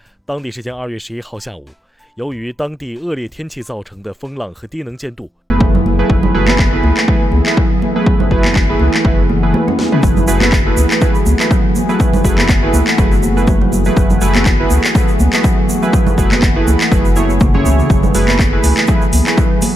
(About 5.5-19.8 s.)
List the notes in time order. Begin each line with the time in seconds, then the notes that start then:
Already playing: F#1 E3 A3 B3 E4 G#4
5.50 A3 E4 G#4 B4
5.60 F#3, kick, high conga
5.74 F#3, low conga
5.86 high conga
5.99 F#3 A3 E4 G#4 B4
6.10 F#1 F#3, kick
6.23 low conga
6.34 F#1 A3 E4 F#4 G#4 B4
6.48 B3, clap, high conga
6.59 kick, clap
6.73 A3 E4 G#4 B4
6.83 C#2 A3, high conga
6.97 A3, clap
7.08 F#3 A3 E4 G#4 B4, kick
7.32 C#2 B3, high conga
7.46 A3 E4 G#4 B4, clap
7.57 F#3, kick
7.71 F#3
7.82 high conga
7.96 F#3 A3 E4 G#4 B4
8.06 F#3, kick
8.20 low conga
8.31 F#1 A3 E4 F#4 G#4 B4, kick
8.44 B3, clap, high conga
8.56 kick, clap
8.69 A3 E4 G#4 B4
8.80 C#2 A3, high conga
8.94 A3, clap
9.05 F#1 F#3 A3 E4 G#4 B4, kick
9.29 E3, high conga
9.43 A3 E4 G#4 B4
9.54 A3, high conga
9.68 C#4, low conga
9.79 snare, high conga
9.92 A3 C#4 E4 G#4 B4, mid tom
10.03 F#1 F#3 F#4, kick, shaker
10.17 low conga, shaker
10.28 F#1 A3 E4 F#4 G#4 B4, shaker
10.41 B3, clap, high conga, shaker
10.52 kick, clap, shaker
10.66 A3 E4 G#4 B4
10.77 C#2 A3, high conga, shaker
10.91 A3, clap, shaker
11.01 F#3 A3 E4 G#4 B4, kick, shaker
11.15 shaker
11.26 C#2 B3, high conga, shaker
11.40 A3 E4 G#4 B4, clap, shaker
11.51 F#3, kick, shaker
11.65 F#3
11.76 high conga, shaker
11.89 F#3 A3 E4 G#4 B4, shaker
12.00 F#3, kick, shaker
12.14 low conga, shaker
12.25 F#1 A3 E4 F#4 G#4 B4, kick, shaker
12.38 B3, clap, high conga, shaker
12.49 kick, clap, shaker
12.63 A3 E4 G#4 B4
12.74 C#2 A3, high conga, shaker
12.87 A3, clap, shaker
12.98 F#1 F#3 A3 E4 G#4 B4, kick, shaker
13.12 shaker
13.23 B3, high conga, shaker
13.37 A3 E4 G#4 B4, shaker
13.47 F#3, kick, high conga, shaker
13.61 F#3, low conga
13.72 high conga, shaker
13.85 F#3 A3 E4 G#4 B4, shaker
13.96 F#1 F#3, kick, shaker
14.10 low conga, shaker
14.21 F#1 A3 E4 F#4 G#4 B4, shaker
14.34 B3, clap, high conga, shaker
14.46 kick, clap, shaker
14.59 A3 E4 G#4 B4
14.70 C#2 A3, high conga, shaker
14.84 A3, clap, shaker
14.95 F#3 A3 E4 G#4 B4, kick, shaker
15.08 shaker
15.19 C#2 B3, high conga, shaker
15.33 A3 E4 G#4 B4, clap, shaker
15.44 F#3, kick, shaker
15.58 F#3
15.69 high conga, shaker
15.82 F#3 A3 E4 G#4 B4, shaker
15.93 F#3, kick, shaker
16.07 low conga, shaker
16.18 F#1 A3 E4 F#4 G#4 B4, kick, shaker
16.32 B3, clap, high conga, shaker
16.42 kick, clap, shaker
16.56 A3 E4 G#4 B4
16.67 C#2 A3, high conga, shaker
16.80 A3, clap, shaker
16.91 F#1 F#3 A3 E4 G#4 B4, kick, shaker
17.05 shaker
17.16 A3 E4 G#4 C#5, high conga, shaker
17.30 shaker
17.40 C#3, kick, high conga, shaker
17.54 A3 C#4 E4 G#4 C#5, low conga
17.65 C#2 C#4, high conga, shaker
17.79 C#3, shaker
17.90 F#1 F#3 B4, kick, shaker
18.03 low conga, shaker
18.15 F#1 A3 E4 F#4 G#4 B4, open hi-hat, shaker
18.28 B3, clap, high conga, shaker
18.39 kick, clap, shaker
18.53 A3 E4 G#4 B4
18.64 C#2 A3, open hi-hat, high conga, shaker
18.77 A3, clap, shaker
18.87 F#3 A3 E4 G#4 B4, kick, shaker
19.02 shaker
19.13 C#2 B3, open hi-hat, high conga, shaker
19.27 A3 E4 G#4 B4, clap, shaker
19.37 F#3, kick, shaker
19.51 F#3
19.62 open hi-hat, high conga, shaker